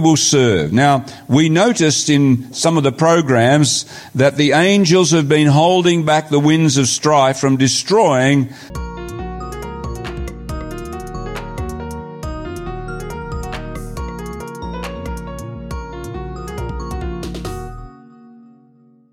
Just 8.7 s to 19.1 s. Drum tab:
HH |x--------x-----------x--x--------x--------x-----|x-----x-x-x-x-x-x-------x-----x--x-----x--------|x--------x-----------x--x--------x--------o-----|x-----x-x-x-x-x-x-------x-----x--x-----x--------|
CP |------------------------------------x-----------|------------------------x-----------------------|------------------------------------x-----------|------------------------x-----------------------|
SD |------------------------------------------r-----|---r--------------------------r-----------------|------------------------------------------r-----|---r--------------------------r-----------------|
FT |------------------------------------------------|------------------------------------------------|------------------------------------------------|------------------------------------------------|
BD |o-----------------------------o--------o--------|o-----------------------------o-----------------|o-----------------------------o-----------------|o-----------------------------o-----------------|

HH |x--------x-----------x--x--------x--------x-----|o-----------------------------------------------|
CP |------------------------------------------------|------------------------------------------------|
SD |------------------------------------------o--o--|o-----------------------------------------------|
FT |------------------------------------------------|o-----------------------------------------------|
BD |o-----------------------o--o-----o--o-----------|------------------------------------------------|